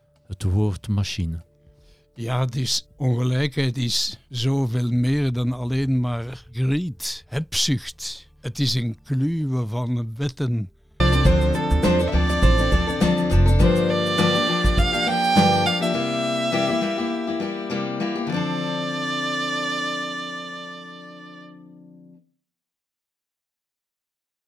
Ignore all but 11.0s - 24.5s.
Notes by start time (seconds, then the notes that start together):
Already playing: C2 F3 C4 D4 A4 C5 D5
11.12 C4 D4 A4, shaker
11.24 D2 D3 F3 C4 D4 A4 C5, kick, shaker
11.41 shaker
11.54 A4, shaker
11.71 D2, shaker
11.83 E2 D3 F3 C4 D4 A4 C5, snare, shaker
11.99 C4 D4 A4, shaker
12.07 E5
12.12 D2 F3 C4 D4 A4 D5
12.30 D5, shaker
12.42 A1 C5, kick, shaker
12.58 C4 D4 A4, shaker
12.71 D2 F3 C4 D4 A4, kick, shaker
12.87 C4 D4 A4, shaker
13.00 D2 D3 F3 C4 D4 A4, snare, shaker
13.18 shaker
13.30 F1 F3 C4 D4 A4, shaker
13.46 C4 D4 A4, shaker
13.59 G2 D3 F3 A#3 D4 G4 C5, kick, shaker
13.76 shaker
13.90 D5
14.06 shaker
14.18 G2 D3 F3 A#3 D4 G4, snare, shaker
14.34 F3 A#3 D4 G4, shaker
14.47 F3 A#3 D4 G4
14.64 kick, snare, shaker
14.78 F5, kick, shaker
14.92 F3 A#3 D4 G4, shaker
15.05 F3 A#3 D4 G4 G5
15.24 shaker
15.35 G2 D3 F3 A#3 D4 G4, snare, shaker
15.53 shaker
15.64 F3 A#3 D4 G4 F5, shaker
15.80 F3 A#3 D4 G4 E5, shaker
15.93 C3 G3 A#3 E4 G4
16.52 C3 G3 A#3 E4 G4
16.68 A#3 E4 G4
16.81 G3 A#3 E4 G4
16.98 A#3 E4 G4
17.27 A#3 E4 G4
17.40 G3 A#3 E4 G4
17.70 C3 G3 A#3 E4 G4
18.00 G3 A#3 E4 G4
18.16 A#3 E4 G4
18.27 D3 F3 D5
18.32 C4 D4
18.36 A4